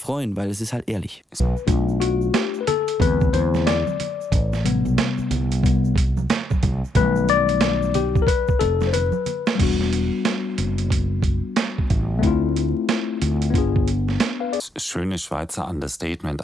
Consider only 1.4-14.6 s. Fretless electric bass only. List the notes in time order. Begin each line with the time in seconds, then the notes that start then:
Already playing: B1
1.67 B1
3.00 E2
3.33 E2
4.32 A1
4.85 B1
5.18 muted fretless electric bass stroke
5.31 C2
6.63 C2
6.95 B1
8.61 F1
9.59 E1
10.58 F#1
11.90 A1
12.23 D2
13.22 D2
13.54 G1